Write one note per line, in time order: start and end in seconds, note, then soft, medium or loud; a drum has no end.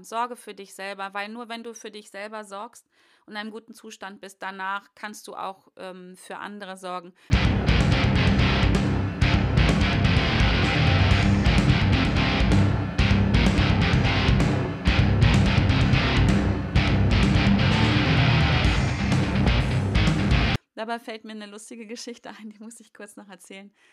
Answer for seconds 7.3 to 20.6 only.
7.32 7.44 C1 medium
7.32 7.43 C2 loud
7.32 7.43 G2 loud
7.32 kick loud
7.32 china medium
7.44 7.67 C1 medium
7.44 7.63 C2 medium
7.44 7.64 G2 medium
7.44 kick medium
7.67 7.80 D#1 medium
7.67 7.79 D#2 loud
7.67 7.79 A#2 loud
7.67 kick loud
7.79 7.91 C1 medium
7.79 7.90 C2 medium
7.79 7.91 G2 medium
7.79 snare loud
7.79 china medium
7.91 8.03 C1 loud
7.91 8.02 C2 medium
7.91 8.03 G2 loud
7.91 kick loud
8.03 8.15 C1 medium
8.03 8.15 C2 medium
8.03 8.16 G2 medium
8.03 kick medium
8.16 8.26 F1 loud
8.16 8.27 F2 loud
8.16 8.27 C3 loud
8.16 kick medium
8.27 8.38 C1 medium
8.27 8.38 C2 medium
8.27 8.38 G2 medium
8.27 kick loud
8.27 china medium
8.39 8.61 C1 loud
8.39 8.62 C2 medium
8.39 8.62 G2 loud
8.39 8.62 C3 loud
8.39 kick medium
8.63 8.73 C1 medium
8.63 8.74 C2 medium
8.63 8.74 G2 medium
8.63 kick loud
8.74 8.96 C1 medium
8.74 8.94 C2 medium
8.74 8.94 G2 medium
8.74 snare loud
8.74 china medium
9.21 9.33 C1 loud
9.21 9.32 C2 medium
9.21 9.33 G2 loud
9.21 kick loud
9.21 china medium
9.34 9.56 C1 medium
9.34 9.53 C2 medium
9.34 9.53 G2 medium
9.34 kick medium
9.57 9.69 D#1 loud
9.57 9.68 D#2 loud
9.57 9.69 A#2 loud
9.57 kick loud
9.69 9.80 C1 medium
9.69 9.79 C2 medium
9.69 9.80 G2 medium
9.69 snare loud
9.69 china medium
9.81 9.92 C1 loud
9.81 9.92 C2 medium
9.81 9.92 G2 loud
9.81 kick loud
9.93 10.04 C1 medium
9.93 10.04 C2 medium
9.93 10.05 G2 medium
9.93 kick medium
10.04 10.16 F1 medium
10.04 10.16 F2 medium
10.04 10.16 C3 loud
10.04 kick medium
10.16 10.38 D1 loud
10.16 10.39 D2 medium
10.16 10.39 A2 medium
10.16 10.40 D3 medium
10.16 kick loud
10.16 china medium
10.39 10.51 C1 medium
10.39 10.51 C2 medium
10.39 10.51 G2 loud
10.39 kick loud
10.51 10.63 F1 loud
10.51 10.63 F2 medium
10.51 10.63 C3 loud
10.63 10.75 C1 loud
10.63 10.74 C2 medium
10.63 10.75 G2 loud
10.63 snare medium
10.75 10.87 D#1 medium
10.75 10.86 D#2 medium
10.75 10.86 A#2 medium
10.75 high tom medium
10.86 10.99 F1 medium
10.86 10.98 F2 medium
10.86 10.98 C3 loud
10.86 mid tom loud
10.98 11.10 G1 medium
10.98 11.09 G2 loud
10.98 11.10 D3 medium
10.98 floor tom medium
11.10 11.22 C1 loud
11.10 11.21 C2 loud
11.10 11.21 G2 loud
11.10 kick loud
11.10 crash loud
11.10 china medium
11.22 11.45 C1 medium
11.22 11.41 C2 medium
11.22 11.42 G2 medium
11.22 kick medium
11.46 11.57 D#1 medium
11.46 11.57 D#2 medium
11.46 11.57 A#2 loud
11.46 kick loud
11.58 11.70 C1 medium
11.58 11.69 C2 medium
11.58 11.69 G2 medium
11.58 snare loud
11.58 china medium
11.70 11.81 C1 loud
11.70 11.81 C2 loud
11.70 11.81 G2 medium
11.70 kick loud
11.81 11.92 C1 medium
11.81 11.92 C2 medium
11.81 11.92 G2 medium
11.81 kick medium
11.92 12.04 F1 loud
11.92 12.04 F2 loud
11.92 12.04 C3 medium
11.92 kick medium
12.04 12.16 C1 medium
12.04 12.15 C2 medium
12.04 12.15 G2 medium
12.04 kick medium
12.04 china medium
12.16 12.39 C1 loud
12.16 12.39 C2 medium
12.16 12.39 G2 loud
12.16 12.40 C3 loud
12.16 kick medium
12.40 12.51 C1 medium
12.40 12.51 C2 medium
12.40 12.52 G2 medium
12.40 kick medium
12.52 12.74 C1 medium
12.52 12.71 C2 medium
12.52 12.71 G2 medium
12.52 snare loud
12.52 china medium
12.99 13.10 C1 loud
12.99 13.10 C2 loud
12.99 13.10 G2 loud
12.99 kick loud
12.99 china medium
13.10 13.33 C1 medium
13.10 13.30 C2 medium
13.10 13.30 G2 medium
13.10 kick medium
13.34 13.45 D#1 medium
13.34 13.45 D#2 loud
13.34 13.46 A#2 loud
13.34 kick loud
13.46 13.57 C1 medium
13.46 13.56 C2 medium
13.46 13.57 G2 medium
13.46 snare loud
13.46 china medium
13.58 13.69 C1 loud
13.58 13.68 C2 medium
13.58 13.68 G2 medium
13.58 kick loud
13.69 13.81 C1 medium
13.69 13.80 C2 medium
13.69 13.81 G2 medium
13.69 kick medium
13.81 13.93 F1 loud
13.81 13.92 F2 medium
13.81 13.92 C3 loud
13.81 kick medium
13.93 14.04 C1 medium
13.93 14.03 C2 medium
13.93 14.03 G2 medium
13.93 kick loud
13.93 china medium
14.04 14.27 C1 medium
14.04 14.26 C2 medium
14.04 14.27 G2 loud
14.04 14.28 C3 loud
14.04 kick medium
14.27 14.39 C1 medium
14.27 14.38 C2 medium
14.27 14.38 G2 medium
14.27 kick loud
14.39 14.62 C1 medium
14.39 14.59 C2 medium
14.39 14.59 G2 medium
14.39 snare loud
14.39 china medium
14.85 14.98 C1 loud
14.85 14.97 C2 medium
14.85 14.97 G2 loud
14.85 kick loud
14.85 china medium
14.98 15.21 C1 medium
14.98 15.17 C2 medium
14.98 15.17 G2 medium
14.98 kick loud
15.21 15.33 D#1 loud
15.21 15.33 D#2 loud
15.21 15.33 A#2 loud
15.21 kick loud
15.34 15.45 C1 medium
15.34 15.45 C2 medium
15.34 15.45 G2 medium
15.34 snare loud
15.34 china medium
15.46 15.57 C1 medium
15.46 15.56 C2 loud
15.46 15.57 G2 loud
15.46 kick loud
15.57 15.69 C1 medium
15.57 15.69 C2 medium
15.57 15.69 G2 medium
15.57 kick medium
15.69 15.80 F1 medium
15.69 15.81 F2 loud
15.69 15.81 C3 loud
15.69 kick medium
15.81 15.92 C1 medium
15.81 15.92 C2 medium
15.81 15.92 G2 medium
15.81 kick medium
15.81 china medium
15.93 16.15 C1 loud
15.93 16.16 C2 loud
15.93 16.16 G2 loud
15.93 16.17 C3 loud
15.93 kick medium
16.17 16.28 C1 medium
16.17 16.28 C2 medium
16.17 16.28 G2 medium
16.17 kick loud
16.29 16.51 C1 medium
16.29 16.48 C2 medium
16.29 16.48 G2 medium
16.29 snare loud
16.29 china medium
16.76 16.87 C1 loud
16.76 16.87 C2 loud
16.76 16.87 G2 loud
16.76 kick loud
16.76 china medium
16.88 17.10 C1 medium
16.88 17.07 C2 medium
16.88 17.07 G2 medium
16.88 kick medium
17.11 17.22 D#1 loud
17.11 17.23 D#2 medium
17.11 17.23 A#2 loud
17.11 kick loud
17.23 17.34 C1 medium
17.23 17.35 C2 medium
17.23 17.35 G2 medium
17.23 snare loud
17.23 china medium
17.35 17.46 C1 loud
17.35 17.47 C2 medium
17.35 17.47 G2 loud
17.35 kick loud
17.47 17.58 C1 medium
17.47 17.59 C2 medium
17.47 17.59 G2 medium
17.47 kick medium
17.59 17.69 F1 loud
17.59 17.70 F2 medium
17.59 17.70 C3 loud
17.70 17.92 D1 loud
17.70 17.93 D2 medium
17.70 17.93 A2 medium
17.70 17.94 D3 medium
17.70 snare medium
17.83 snare medium
17.93 18.04 C1 medium
17.93 18.04 C2 medium
17.93 18.05 G2 loud
18.05 18.15 F1 medium
18.05 18.16 F2 medium
18.05 18.16 C3 loud
18.05 high tom medium
18.16 18.28 C1 loud
18.16 18.28 C2 medium
18.16 18.28 G2 medium
18.16 mid tom medium
18.28 18.39 D#1 medium
18.28 18.40 D#2 medium
18.28 18.40 A#2 loud
18.40 18.51 F1 medium
18.40 18.51 F2 medium
18.40 18.52 C3 loud
18.40 floor tom loud
18.52 18.63 G1 medium
18.52 18.63 G2 medium
18.52 18.64 D3 medium
18.52 floor tom medium
18.64 18.76 C1 medium
18.64 18.75 C2 loud
18.64 18.75 G2 loud
18.64 kick loud
18.64 crash loud
18.76 18.88 C1 medium
18.76 18.87 C2 medium
18.76 18.88 G2 medium
18.88 muted picked electric bass stroke soft
18.88 muted distorted electric guitar stroke medium
19.00 19.12 C1 medium
19.00 19.10 C2 medium
19.00 19.10 G2 medium
19.11 19.23 C1 medium
19.11 19.22 C2 medium
19.11 19.22 G2 medium
19.11 snare loud
19.11 open hi-hat soft
19.23 19.35 C1 medium
19.23 19.34 C2 medium
19.23 19.34 G2 medium
19.35 19.47 C1 medium
19.35 19.47 C2 medium
19.35 19.47 G2 medium
19.47 19.59 A#1 medium
19.47 19.59 A#2 loud
19.47 19.59 F3 medium
19.47 kick loud
19.59 19.71 C1 medium
19.59 19.69 C2 medium
19.59 19.70 G2 medium
19.59 open hi-hat medium
19.71 19.94 C1 medium
19.71 19.90 C2 medium
19.71 19.90 G2 medium
19.95 20.06 G#1 medium
19.95 20.06 G#2 medium
19.95 20.07 D#3 medium
19.95 kick loud
20.07 muted distorted electric guitar stroke medium
20.07 muted picked electric bass stroke soft
20.07 snare loud
20.07 open hi-hat medium
20.19 20.30 C1 medium
20.19 20.29 C2 medium
20.19 20.30 G2 medium
20.31 20.42 C1 medium
20.31 20.41 C2 medium
20.31 20.42 G2 loud
20.31 kick loud
20.42 20.54 D1 medium
20.42 20.53 D2 medium
20.42 20.54 A2 medium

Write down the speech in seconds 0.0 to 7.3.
Sorge für dich selber, weil nur wenn du für dich selber sorgst und in einem guten Zustand bist, danach kannst du auch ähm, für andere sorgen.